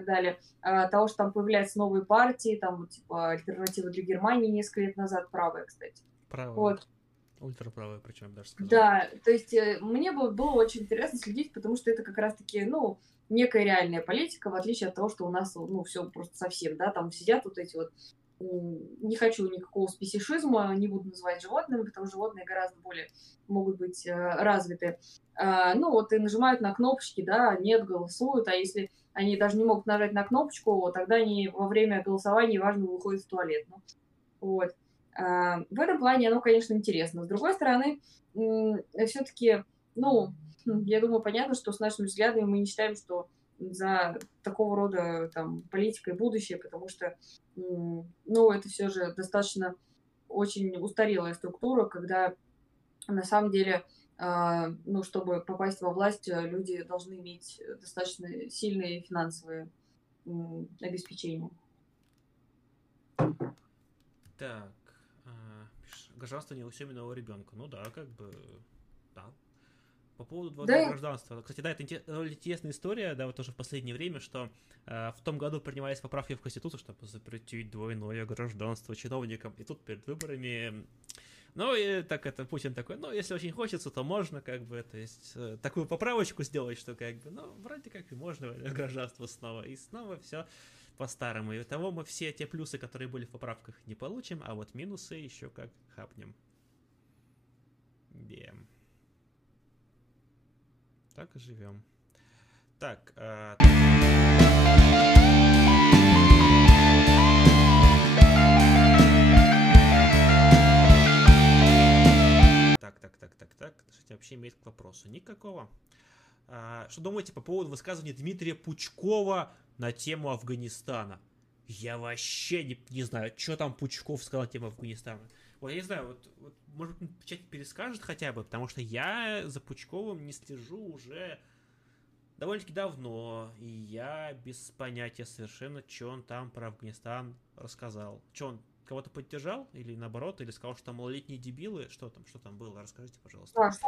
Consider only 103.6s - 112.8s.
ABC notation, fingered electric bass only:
X:1
M:4/4
L:1/16
Q:1/4=79
K:Dm
V:1 name="Fingered electric bass" clef=bass
D,,2 D,,6 D,,4 G,, F,, E,, D,, | D,,2 D,,6 D,,8 | D,,2 D,,6 D,,8 |]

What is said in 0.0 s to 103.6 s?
далее, а, того, что там появляются новые партии, там типа альтернатива для Германии несколько лет назад, правая, кстати. Правая. Вот. Ультраправая, причем даже сказал. Да, то есть э, мне было, было очень интересно следить, потому что это как раз-таки, ну, некая реальная политика, в отличие от того, что у нас, ну, все просто совсем, да, там сидят вот эти вот не хочу никакого спесишизма, не буду называть животными, потому что животные гораздо более могут быть э, развиты. А, ну, вот и нажимают на кнопочки, да, нет, голосуют, а если они даже не могут нажать на кнопочку, тогда они во время голосования, важно, выходят в туалет. Ну, вот. А, в этом плане оно, конечно, интересно. С другой стороны, все-таки, ну, я думаю, понятно, что с нашими взглядами мы не считаем, что за такого рода там политикой будущее, потому что, ну, это все же достаточно очень устарелая структура, когда на самом деле, ну, чтобы попасть во власть, люди должны иметь достаточно сильные финансовые э, обеспечения. Так, э, гражданство неусеменного ребенка. Ну да, как бы, да, по поводу двойного да. гражданства. Кстати, да, это интересная история, да, вот тоже в последнее время, что э, в том году принимались поправки в Конституцию, чтобы запретить двойное гражданство чиновникам, и тут перед выборами ну, и так это Путин такой, ну, если очень хочется, то можно, как бы, то есть, э, такую поправочку сделать, что, как бы, ну, вроде как и можно гражданство снова, и снова все по-старому. И того мы все те плюсы, которые были в поправках, не получим, а вот минусы еще как хапнем. Бем. Так и живем. Так, э,